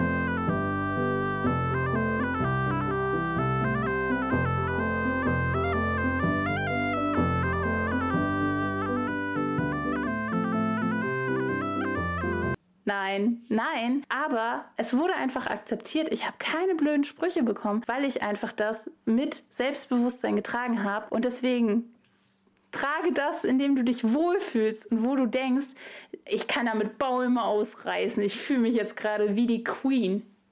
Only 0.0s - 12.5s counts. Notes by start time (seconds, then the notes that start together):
Already playing: F1 F2 F3
0.00 A3 C4 C5
0.28 B4
0.37 A4
0.47 G1 G2 G4
0.96 D3 G3 B3
1.44 F1 F2 A4
1.70 C3 C5
1.86 D5
1.93 A3 C5
2.19 C4 D5
2.24 B4
2.34 A4
2.40 C2
2.45 G4
2.66 G2
2.71 E4
2.81 A4
2.87 C3
2.91 G4
3.13 E3
3.36 C2 A4
3.61 A2 C5
3.75 D5
3.83 C3 E5
3.87 C5
4.09 C4 B4
4.22 A4
4.30 F1 F2 C5
4.45 A4
4.58 C3
4.68 B4
4.78 A3 C5
5.05 C4
5.23 F1 F2 D5
5.27 C5
5.54 C3 E5
5.64 F5
5.73 A3 D5
5.98 C5
6.03 C4
6.20 G1 G2 D5
6.46 D3 F5
6.57 G5
6.67 B3 F5
6.94 D4 E5
7.14 F1 F2 A4
7.43 C3 C5
7.53 D5
7.63 A3 C5
7.88 D5
7.92 C4 B4
8.01 A4
8.11 G1 G2 G4
8.41 D3
8.62 G3
8.82 A4
8.86 B3 G4
8.97 A4
9.07 G2 B4
9.35 D3 G3 B3 A4
9.47 A4
9.58 D2 B4
9.72 D5
9.85 D3 G3 B3
9.92 B4 E5
10.03 A2 D5
10.07 C5
10.28 F3 A3 D5
10.33 C4 A4
10.45 G4
10.53 A2 A4
10.77 F3 B4
10.82 A3 C4 A4
10.91 B4
11.02 C3 C5
11.27 G3 C4 E4 B4
11.36 B4 D5
11.48 G2 C5
11.61 E5
11.75 G3 C4 E4
11.81 C5 G5
11.95 F2 D5
12.18 C5 E5
12.23 G3 A3 F4
12.33 B4
12.42 C2 C5